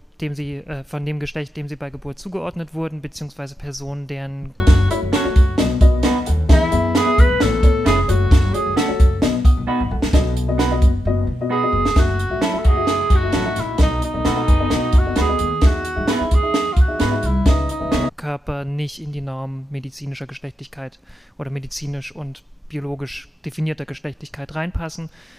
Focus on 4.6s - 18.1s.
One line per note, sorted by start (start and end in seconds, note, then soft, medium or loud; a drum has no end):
4.60 4.81 A3 medium
4.60 4.81 F#4 medium
4.60 4.90 F#4 loud
4.60 4.82 C#5 medium
4.67 4.86 F#1 loud
4.67 kick loud
4.67 snare loud
4.67 closed hi-hat loud
4.90 5.08 A3 medium
4.90 5.01 E4 medium
4.90 5.08 F#4 medium
4.90 5.08 C#5 medium
4.90 closed hi-hat medium
5.03 5.11 F#1 loud
5.12 5.26 C#4 medium
5.12 5.26 F#4 medium
5.12 5.57 F#4 medium
5.12 5.26 A4 medium
5.12 5.27 C#5 medium
5.12 snare loud
5.12 closed hi-hat medium
5.24 5.42 A3 medium
5.24 5.42 F#4 medium
5.24 5.42 C#5 medium
5.24 muted upright bass stroke soft
5.36 5.54 F#1 medium
5.36 kick medium
5.36 closed hi-hat medium
5.58 5.77 B1 loud
5.58 6.23 B2 medium
5.58 5.70 B3 medium
5.58 5.70 F#4 medium
5.58 5.71 D#5 medium
5.58 snare loud
5.58 closed hi-hat medium
5.81 5.99 B1 loud
5.81 6.05 B3 medium
5.81 6.05 F#4 medium
5.81 6.03 D#5 medium
5.81 kick loud
5.81 closed hi-hat medium
6.03 6.23 D2 loud
6.03 6.17 B3 medium
6.03 6.17 D#4 medium
6.03 6.17 F#4 loud
6.03 6.17 B4 loud
6.03 6.26 D#5 medium
6.03 6.26 B5 medium
6.03 snare loud
6.03 closed hi-hat medium
6.26 6.46 D#2 loud
6.26 6.70 A4 medium
6.26 6.70 F#5 medium
6.26 closed hi-hat medium
6.49 6.68 E2 loud
6.49 7.13 E3 medium
6.49 6.61 B3 medium
6.49 6.61 G#4 medium
6.49 6.61 E5 medium
6.49 kick loud
6.49 snare loud
6.49 closed hi-hat medium
6.53 6.98 E4 loud
6.71 7.00 F#2 medium
6.71 6.90 B3 medium
6.71 6.90 G#4 medium
6.71 6.90 E5 medium
6.71 closed hi-hat medium
6.95 7.08 B3 medium
6.95 7.08 E4 medium
6.95 7.09 G#4 loud
6.95 7.21 G#4 loud
6.95 7.09 B4 loud
6.95 snare loud
6.95 closed hi-hat medium
7.06 7.24 B3 medium
7.06 7.24 G#4 medium
7.06 7.24 E5 medium
7.18 7.27 E2 medium
7.18 7.44 B4 loud
7.18 kick medium
7.18 closed hi-hat medium
7.29 7.38 B1 medium
7.40 7.59 A1 loud
7.40 8.05 A2 medium
7.40 7.52 B3 medium
7.40 7.52 A4 medium
7.40 7.87 A4 loud
7.40 7.52 C#5 medium
7.40 snare loud
7.40 closed hi-hat medium
7.63 7.82 A2 loud
7.63 7.87 B3 medium
7.63 7.87 A4 medium
7.63 7.87 C#5 medium
7.63 kick loud
7.63 closed hi-hat medium
7.85 8.04 F1 loud
7.85 7.99 A3 medium
7.85 7.99 C#4 medium
7.85 7.99 E4 medium
7.85 8.02 G#4 medium
7.85 7.99 B4 medium
7.85 snare loud
7.85 closed hi-hat medium
8.02 8.10 G#4 medium
8.08 8.27 F#1 loud
8.08 8.45 A3 medium
8.08 8.45 F#4 medium
8.08 8.55 F#4 loud
8.08 8.45 C#5 medium
8.08 closed hi-hat medium
8.31 8.50 F#1 loud
8.31 kick loud
8.31 snare loud
8.31 closed hi-hat medium
8.54 8.72 A3 medium
8.54 8.72 F#4 medium
8.54 8.76 G#4 medium
8.54 8.72 C#5 medium
8.54 closed hi-hat medium
8.66 8.75 F#1 medium
8.76 8.90 A3 medium
8.76 8.90 C#4 medium
8.76 8.90 F#4 medium
8.76 9.20 A4 medium
8.76 8.90 A4 medium
8.76 snare loud
8.76 closed hi-hat medium
8.88 9.06 A3 medium
8.88 9.06 F#4 medium
8.88 9.06 C#5 medium
8.88 muted upright bass stroke medium
9.00 9.18 F#1 medium
9.00 kick medium
9.00 closed hi-hat medium
9.22 9.40 B1 medium
9.22 9.87 B2 medium
9.22 9.34 B3 medium
9.22 9.34 F#4 medium
9.22 9.35 D#5 medium
9.22 snare loud
9.22 closed hi-hat medium
9.45 9.67 F#5 medium
9.45 9.67 D#6 medium
9.45 muted upright bass stroke soft
9.45 kick medium
9.45 closed hi-hat medium
9.57 9.66 B1 medium
9.67 9.81 B3 medium
9.67 9.81 D#4 medium
9.67 9.81 F#4 medium
9.67 9.81 B4 medium
9.67 9.90 D#5 medium
9.67 9.90 B5 medium
9.80 9.89 A1 medium
9.91 10.00 A1 medium
9.91 10.35 A4 medium
9.91 10.35 F#5 medium
10.02 10.12 A#1 medium
10.02 snare loud
10.13 10.79 B1 loud
10.13 10.79 B2 medium
10.13 10.32 B3 medium
10.13 10.32 F#4 medium
10.13 10.32 D#5 medium
10.13 kick loud
10.13 snare loud
10.13 closed hi-hat medium
10.37 closed hi-hat medium
10.48 10.60 B3 medium
10.48 10.60 F#4 medium
10.48 10.60 D#5 medium
10.58 10.72 B3 medium
10.58 10.72 D#4 medium
10.58 10.72 F#4 medium
10.58 10.72 B4 loud
10.58 snare loud
10.58 closed hi-hat medium
10.71 10.89 B3 medium
10.71 10.89 F#4 medium
10.71 10.89 D#5 medium
10.82 11.00 F#1 medium
10.82 kick medium
10.82 closed hi-hat medium
11.05 11.23 F#1 medium
11.05 11.24 B3 medium
11.05 11.24 F#4 medium
11.05 11.24 D#5 medium
11.27 11.64 B2 medium
11.41 11.52 B3 medium
11.41 11.52 F#4 medium
11.41 11.52 D#5 medium
11.50 11.63 B3 medium
11.50 11.64 D#4 medium
11.50 11.64 F#4 medium
11.50 12.00 G#4 medium
11.50 11.64 B4 medium
11.63 11.80 B3 medium
11.63 11.80 F#4 medium
11.63 11.81 D#5 medium
11.72 11.91 F1 medium
11.85 snare medium
11.96 12.24 F#1 loud
11.96 12.14 A3 medium
11.96 12.14 F#4 medium
11.96 12.43 F#4 loud
11.96 12.15 E5 medium
11.96 kick loud
11.96 snare loud
11.96 closed hi-hat medium
12.19 closed hi-hat medium
12.30 12.39 A1 medium
12.30 12.43 A3 medium
12.30 12.43 F#4 medium
12.30 12.43 E5 medium
12.41 12.55 F#3 medium
12.41 12.55 C#4 medium
12.41 12.55 E4 medium
12.41 12.60 E4 medium
12.41 12.55 A4 medium
12.41 snare loud
12.41 closed hi-hat medium
12.53 12.66 A3 medium
12.53 12.66 F#4 medium
12.53 12.66 E5 medium
12.53 muted upright bass stroke soft
12.59 12.70 A4 medium
12.64 13.01 F#1 medium
12.64 12.87 D#4 medium
12.64 12.86 F#4 medium
12.64 kick medium
12.64 closed hi-hat medium
12.68 13.17 G#4 loud
12.77 13.00 A3 medium
12.77 13.01 F#4 medium
12.77 13.01 E5 medium
12.87 13.10 E4 medium
12.87 13.09 G#4 medium
12.87 snare loud
12.87 closed hi-hat medium
13.10 13.29 F#1 medium
13.10 13.76 D#4 medium
13.10 13.76 F#4 medium
13.10 kick medium
13.10 closed hi-hat medium
13.15 13.62 F#4 loud
13.23 13.34 A3 medium
13.23 13.35 F#4 medium
13.23 13.35 E5 medium
13.32 13.52 A1 medium
13.32 13.47 F#3 medium
13.32 13.47 C#4 medium
13.32 13.47 E4 medium
13.32 13.47 A4 medium
13.32 snare loud
13.32 closed hi-hat medium
13.45 13.63 A3 medium
13.45 13.63 F#4 medium
13.45 13.63 E5 medium
13.56 13.75 A#1 medium
13.56 snare soft
13.56 closed hi-hat medium
13.60 13.81 E4 medium
13.78 13.97 B1 loud
13.78 14.44 B2 medium
13.78 13.97 B3 medium
13.78 13.97 A4 medium
13.78 13.97 D#5 medium
13.78 kick loud
13.78 snare loud
13.78 closed hi-hat medium
13.82 14.02 D#4 medium
14.02 15.00 D#4 medium
14.02 closed hi-hat medium
14.14 14.23 B1 medium
14.14 14.26 B3 medium
14.14 14.26 A4 medium
14.14 14.26 D#5 medium
14.25 14.43 B2 medium
14.25 14.38 A3 medium
14.25 14.38 D#4 medium
14.25 14.47 F#4 medium
14.25 14.39 F#4 medium
14.25 14.47 A4 medium
14.25 14.39 B4 medium
14.25 snare loud
14.25 closed hi-hat medium
14.36 14.48 B3 medium
14.36 14.49 A4 medium
14.36 14.49 F#5 medium
14.47 14.66 F#1 medium
14.47 14.69 G#4 medium
14.47 14.70 B4 medium
14.47 kick medium
14.47 closed hi-hat medium
14.60 14.83 B3 medium
14.60 14.84 A4 medium
14.60 14.84 D#5 medium
14.70 14.89 B2 medium
14.70 15.36 D#4 medium
14.70 15.36 F#4 medium
14.70 snare loud
14.70 closed hi-hat medium
14.93 15.12 F#1 medium
14.93 kick medium
14.93 closed hi-hat medium
14.99 15.19 F#4 medium
15.06 15.18 B3 medium
15.06 15.18 A4 medium
15.06 15.18 D#5 medium
15.16 15.35 D2 medium
15.16 15.30 A3 medium
15.16 15.30 D#4 medium
15.16 15.30 F#4 medium
15.16 15.30 B4 medium
15.16 snare loud
15.16 closed hi-hat medium
15.21 15.67 G#4 medium
15.29 15.46 B3 medium
15.29 15.46 A4 medium
15.29 15.47 D#5 medium
15.39 15.58 D#2 medium
15.39 closed hi-hat medium
15.61 15.90 E2 loud
15.61 16.27 E3 medium
15.61 15.80 D#4 medium
15.61 15.81 G#4 medium
15.61 15.81 E5 medium
15.61 kick loud
15.61 snare loud
15.61 closed hi-hat medium
15.66 16.10 F#4 loud
15.85 closed hi-hat medium
15.95 16.06 G#2 medium
15.95 16.08 D#4 medium
15.95 16.08 G#4 medium
15.95 16.08 E5 medium
16.08 16.21 B3 medium
16.08 16.21 D#4 medium
16.08 16.22 G#4 medium
16.08 16.22 B4 medium
16.08 snare loud
16.08 closed hi-hat medium
16.12 16.36 E4 medium
16.18 16.31 D#4 medium
16.18 16.31 G#4 medium
16.18 16.31 E5 medium
16.18 muted upright bass stroke soft
16.31 16.68 E2 medium
16.31 16.74 G#4 loud
16.31 kick medium
16.31 closed hi-hat medium
16.42 16.66 D#4 medium
16.42 16.66 G#4 medium
16.42 16.66 E5 medium
16.54 snare loud
16.54 closed hi-hat medium
16.73 16.83 F4 medium
16.73 closed hi-hat medium
16.77 16.95 E2 medium
16.77 kick medium
16.81 17.28 F#4 medium
16.88 17.00 D#4 medium
16.88 17.00 G#4 medium
16.88 17.00 E5 medium
16.99 17.18 G#2 medium
16.99 17.13 B3 medium
16.99 17.13 D#4 medium
16.99 17.13 G#4 medium
16.99 17.13 B4 medium
16.99 snare medium
16.99 closed hi-hat medium
17.11 17.29 D#4 medium
17.11 17.29 G#4 medium
17.11 17.29 E5 medium
17.23 17.41 C2 medium
17.23 17.47 E4 medium
17.23 closed hi-hat medium
17.45 17.64 C#2 loud
17.45 18.10 C#3 medium
17.45 17.63 C#4 medium
17.45 17.68 D#4 medium
17.45 17.64 B4 medium
17.45 17.64 E5 medium
17.45 kick loud
17.45 snare loud
17.45 closed hi-hat medium
17.69 18.10 D#4 medium
17.69 closed hi-hat medium
17.80 17.95 C#2 medium
17.80 17.92 C#4 medium
17.80 17.92 B4 medium
17.80 17.92 E5 medium
17.91 18.10 C#3 medium
17.91 18.04 B3 medium
17.91 18.05 E4 medium
17.91 18.05 G#4 medium
17.91 18.05 C#5 medium
17.91 snare loud
17.91 closed hi-hat medium
18.02 18.10 C#4 medium
18.02 18.10 B4 medium
18.02 18.10 E5 medium